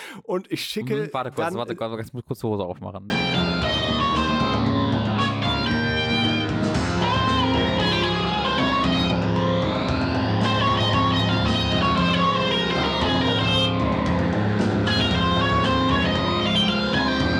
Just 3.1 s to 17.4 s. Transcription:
Already playing: F2 G#3 C4 F4 G#4
3.10 C3 F3 G5
3.35 F2 C3 F3 F5, floor tom, low conga
3.60 D#2 D#3 G3 A#3 D#4 G4 D#5, kick, floor tom
3.75 floor tom
3.88 floor tom, high conga
4.00 D#2 C#5
4.12 D#3 A#3 D#4, snare
4.16 C5
4.27 floor tom, high conga
4.39 C#2 C#3 G#3 C#4 F4 G#4, kick, floor tom, low conga
4.53 mid tom, high conga
4.65 F2 C#3 G#3 C#4, floor tom
4.80 high conga
4.92 G#3 C#4, floor tom, mid tom
5.05 C#3, floor tom
5.16 C#3 G#3 C#4 C#5, snare
5.41 G#3 C#4 F5, low conga
5.45 C#2, floor tom
5.58 high conga
5.66 D#3 G5
5.70 D#2 A#3 D#4 G4, kick
5.74 A#4
5.84 high tom
5.97 high conga
6.10 D#3, mid tom, high conga
6.22 D#3 A#3 D#4, mid tom, high conga
6.36 high conga
6.49 C2 A#3 D#4, kick, low conga
6.61 snare, low conga
6.74 F2 F4 C5, kick, floor tom, crash
6.78 C4 G#4
7.01 C5, mid tom
7.14 D#2, floor tom
7.27 C4, snare
7.45 A#4
7.54 F2 G#3 A#4, floor tom
7.66 floor tom
7.78 F2 F3 G#4, kick, floor tom
7.92 G4
8.03 G#3 G#4
8.20 C2
8.32 F3
8.44 C5
8.56 C2 C4 C#5, floor tom
8.84 F2 D#5, kick, floor tom
8.97 floor tom
9.10 mid tom
9.22 F3, floor tom
9.36 C4, kick
9.61 D#2 G#3, floor tom
9.75 floor tom
9.88 F2 F3, kick, floor tom
10.01 floor tom
10.14 G#3, mid tom
10.28 G#2
10.41 F3, snare, mid tom
10.45 C5
10.54 floor tom
10.61 C#5
10.66 F2 C4, floor tom
10.77 D#5, mid tom
10.93 F2 C#5, kick, floor tom
11.12 D#5
11.19 mid tom
11.29 D#2 F5
11.33 floor tom
11.45 C4 D#5, snare
11.71 F2 G#3, floor tom
11.82 C#5, floor tom
11.96 F2 F3 C5, kick, floor tom
12.13 C#5
12.24 G#3
12.35 C2 C5
12.50 F3 A#4
12.70 C5
12.76 C2 C4, floor tom
12.84 A#4
13.01 F2 G#4, kick, floor tom
13.14 floor tom
13.21 A#4
13.27 mid tom
13.39 F3 C5, floor tom
13.54 C4, kick
13.80 D#2 G#3, floor tom
13.92 floor tom
14.06 F2 F3, kick, floor tom
14.19 floor tom
14.33 G#2 G#3, mid tom
14.58 G2 F3, snare, mid tom
14.71 floor tom
14.84 F2 C4 G#4, snare
14.98 A#4, floor tom
15.11 F2, kick, floor tom
15.15 C5
15.36 mid tom
15.41 C#5
15.50 D#2, floor tom
15.62 C4 C5, snare
15.89 F2 G#3 C#5, floor tom
16.03 D#5, floor tom
16.15 F2 F3, kick, floor tom
16.42 G#3 F5
16.54 C2 G5
16.68 F3 F5
16.93 C2 C4 G#5, floor tom
17.08 G5
17.20 F2, kick, floor tom
17.33 floor tom

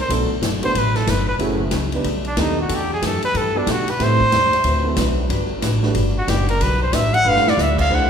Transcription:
0.00 C5
0.08 B1 B2 F#3 A3 B3 D4 F#4 A4, kick, ride
0.29 muted upright bass stroke
0.42 G1 B2 F#3 A3 D4, kick, snare, hi-hat pedal, ride
0.62 A3 B3 D4 F#4 B4 C5, ride
0.74 A1 B2 F#3 A3 D4, kick, ride
0.78 B4
0.95 A4, snare, ride
1.07 G1 B2 F#3 A3 D4 B4, kick, snare, hi-hat pedal, ride
1.29 B4
1.39 F#1 F#3 A3 C#4 E4 F#4 G#4, kick, ride
1.71 C#2 F#3 A3 E4 G#4, kick, snare, hi-hat pedal, ride
1.92 B3 D4 D#4 G4 B4, ride
2.04 B1 B2 G3 A3 D#4, kick, ride
2.25 D4, ride
2.36 D#2 B2 G3 A3 B3 D4 D#4 G4 A4, kick, snare, hi-hat pedal, ride
2.41 D#4
2.61 F#4
2.68 E2 E3 G3 A3 D4 F#4 G4 A4, kick, ride
2.75 G4
2.94 G#4
3.02 F#2 E3 A3 D4 G4, kick, snare, hi-hat pedal, ride
3.06 A4
3.22 B4, muted upright bass stroke, ride
3.34 G2 E3 A3 D4 G4 A4, kick, ride
3.55 B3 D4 F#4 G4 A4
3.66 B2 E3 A3 D4 G4, kick, snare, hi-hat pedal, ride
3.71 F#4
3.88 B4, ride
3.99 A2 G3 A3 C4 E4 G4 B4, kick, snare, ride
4.03 C5
4.20 kick
4.32 E2 A2 G3 C4 E4, kick, snare, hi-hat pedal, ride
4.52 F#3 C4 E4 C5, muted upright bass stroke, ride
4.64 D2 D3 C4 F#4 B4, kick, ride
4.83 A3 C4 E4 F#4 B4
4.96 B1 D3 F#3 C4 E4 F#4 B4, kick, snare, hi-hat pedal, ride
5.28 G1 G3 D4 F#4 B4, kick, ride
5.62 A1 G3 D4 F#4 B4, kick, snare, hi-hat pedal, ride
5.83 A3 D4 F#4 G4 B4, snare
5.94 G1 G3 D4 F#4 B4, kick, ride
6.18 F#4
6.28 F#1 G3 D4 F#4 G4 B4, kick, snare, hi-hat pedal, ride
6.49 A#4, ride
6.60 B1 G3 D4 F#4 B4, kick, ride
6.83 C5
6.93 A1 G3 D4 F#4 B4 E5, kick, snare, hi-hat pedal, ride
7.14 F#5, ride
7.24 G1 G3 A3 D4 F4 G4 B4
7.29 F5
7.36 snare
7.45 muted upright bass stroke, snare
7.49 D5
7.57 D2 G3 D4 F4 B4, snare, hi-hat pedal
7.62 E5
7.78 F5, kick, crash
7.90 C2 A3 D4 E4 G4 C5, kick
7.94 F#5

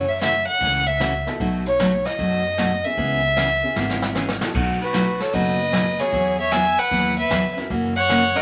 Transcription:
Already playing: F#2 C#5
0.09 E5
0.21 C#3 E3 A3 C#4 F#4 E5, snare, hi-hat pedal
0.47 F#5
0.60 C#2 C#3 E3 A3 C#4 F#4, brush sweep, kick
0.87 E5
1.00 C#3 E3 A3 C#4 F#4, snare, hi-hat pedal
1.26 B3 D#4 F#4 A4, snare
1.40 B1 B2 F#3 A3 D#4 F#4, brush sweep, kick
1.66 C#5
1.80 B2 F#3 A3 D#4 F#4, snare, hi-hat pedal
2.05 D#5, snare
2.18 F#2 B2 F#3 A3 D#4 F#4, brush sweep, kick
2.58 B2 F#3 A3 D#4 F#4, snare, hi-hat pedal
2.84 B3 C#4 E4 G#4 E5
2.97 C#2 C#3 E3 B3 C#4 G#4, brush sweep, kick
3.36 C#3 E3 B3 C#4 G#4, snare, hi-hat pedal
3.63 B3 C#4 E4 G#4
3.75 G#1 C#3 E3 B3 C#4 G#4, snare
3.89 snare
4.02 snare
4.15 C#3 E3 B3 C#4 G#4, snare, hi-hat pedal
4.28 snare
4.41 B3 D#4 F#4 A4, snare
4.54 B1 B2 F#3 A3 D#4 F#4, brush sweep, kick, crash
4.81 F#4 B4
4.93 B2 F#3 A3 D#4 F#4, snare, hi-hat pedal
5.20 A4 C#5, snare
5.33 F#1 B2 F#3 A3 B3 D#4 F#4 A4 B4 D#5, brush sweep, kick
5.72 B2 F#3 A3 D#4 F#4, snare, hi-hat pedal
5.99 B3 E4 F#4 G#4 C#5, snare
6.12 E2 E3 F#3 B3 E4 G#4, brush sweep, kick
6.39 C#5 E5
6.52 E3 F#3 B3 E4 G#4 E5 G#5, snare, hi-hat pedal
6.78 B4 F#5
6.91 D#2 E3 F#3 B3 E4 G#4, brush sweep, kick
7.18 B4 E5
7.30 E2 E3 F#3 B3 E4 G#4, snare, hi-hat pedal
7.56 C#4 E4 F#4 A#4, snare
7.70 F#2 C#3 E3 A#3 C#4 F#4, brush sweep, kick
7.96 C#5 F#5
8.09 C#3 E3 A#3 C#4 F#4, snare, hi-hat pedal
8.35 C#4 E4 F#4 A#4 D#5, snare

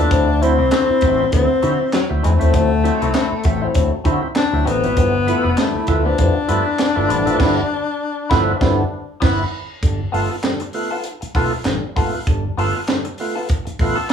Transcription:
Already playing: F3 A3 B3 D4 E4
0.11 D2 D3 F#3 C4 E4, kick, closed hi-hat
0.28 muted clean electric guitar stroke
0.41 F#3 C4 E4, muted clean electric guitar stroke, closed hi-hat
0.58 C2 F#3 C4 E4
0.71 D3 F#3 C4 E4, snare, clap, closed hi-hat
0.89 E4, muted fingered electric bass stroke
1.01 A1 F#3 C4 E4, muted clean electric guitar stroke, kick, closed hi-hat
1.19 F#3 C4 E4
1.32 D2 D3 F#3 C4 E4, kick, closed hi-hat
1.50 muted clean electric guitar stroke
1.62 D3 F#3 C4 E4, closed hi-hat
1.79 C4 E4, muted clean electric guitar stroke
1.92 F#3, muted clean electric guitar stroke, snare, clap, closed hi-hat
2.09 D2 F#3 C4 E4, muted clean electric guitar stroke
2.23 E2 D3 F#3 A3 C4 E4, closed hi-hat
2.39 D#2 F#3 C4 E4, closed hi-hat
2.53 D2 D3 F#3 C4 E4, kick, closed hi-hat
2.71 muted clean electric guitar stroke
2.84 F#3 C4 E4, muted clean electric guitar stroke, closed hi-hat
3.01 C2 F#3 C4 E4, closed hi-hat
3.14 D3 F#3 C4 E4, snare, clap, closed hi-hat
3.32 muted fingered electric bass stroke
3.44 A1 F#3 C4 E4, muted clean electric guitar stroke, kick, closed hi-hat
3.62 F#3 C4 E4
3.75 D2 D3 F#3 C4 E4, kick, closed hi-hat
3.92 muted clean electric guitar stroke
4.04 D3 F#3 C4 E4, kick, closed hi-hat
4.22 C4 E4, muted clean electric guitar stroke
4.35 D4, snare, clap, closed hi-hat
4.52 D2 F#3 C4 E4, muted clean electric guitar stroke
4.65 A1 D3 F#3 B3 C4 E4, closed hi-hat
4.83 G#1 F#3 C4 E4, muted clean electric guitar stroke, closed hi-hat
4.97 G1 G2 D3 F3 B3 E4, kick, closed hi-hat
5.14 muted clean electric guitar stroke
5.27 F3 A3 B3 E4, muted clean electric guitar stroke, closed hi-hat
5.44 F1 F3 B3 E4
5.56 G2 D3 F3 A3 B3 E4, snare, clap, closed hi-hat
5.75 E4, muted fingered electric bass stroke
5.87 D2 F3 A3 B3 E4, muted clean electric guitar stroke, kick, closed hi-hat
6.05 F3 B3 D4 E4
6.18 F2 G2 D3 F3 B3 E4, kick, closed hi-hat
6.36 muted clean electric guitar stroke
6.48 G2 F3 A3 B3 E4, closed hi-hat
6.66 B3 E4, muted clean electric guitar stroke
6.78 muted clean electric guitar stroke, snare, clap, closed hi-hat
6.95 G1 F3 A3 B3 E4, muted clean electric guitar stroke
7.09 A1 G2 D3 F3 B3 E4, closed hi-hat
7.25 G#1 F3 A3 B3 E4, closed hi-hat
7.39 G1 G2 D3 F3 B3 E4, kick, snare, crash
8.30 G1 F3 A3 B3 E4, kick, snare
8.60 G1 G2 D3 F3 B3 E4, kick, snare
9.20 G1 F3 B3 E4, kick, snare, crash
9.83 G1 G2 D3, kick, closed hi-hat
10.12 G1 A3 B3 F4 A4, open hi-hat
10.31 B3 F4
10.43 G2 D3, muted clean electric guitar stroke, snare, clap, closed hi-hat
10.60 muted clean electric guitar stroke, closed hi-hat
10.73 A3 B3 F4, open hi-hat
10.91 B3 F4 A4
11.04 muted clean electric guitar stroke, closed hi-hat
11.21 muted clean electric guitar stroke, muted fingered electric bass stroke, closed hi-hat
11.35 B1 A3 B3 F4 A4, kick, open hi-hat
11.52 muted clean electric guitar stroke
11.65 A1 G2 D3, muted clean electric guitar stroke, snare, clap, closed hi-hat
11.96 G#1 A3 B3 F4 A4, kick, open hi-hat
12.13 B3 F4, muted clean electric guitar stroke
12.27 G1 G2 D3, kick, closed hi-hat
12.58 G1 A3 B3 F4 A4, open hi-hat
12.76 B3 F4
12.87 G2 D3, muted clean electric guitar stroke, snare, clap, closed hi-hat
13.05 muted clean electric guitar stroke, closed hi-hat
13.18 A3 B3 F4, open hi-hat
13.35 B3 F4 A4
13.49 muted clean electric guitar stroke, kick, closed hi-hat
13.65 muted clean electric guitar stroke, muted fingered electric bass stroke, closed hi-hat
13.79 A1 A3 B3 F4, kick, open hi-hat
13.96 B3 F4 A4
14.09 B3, closed hi-hat

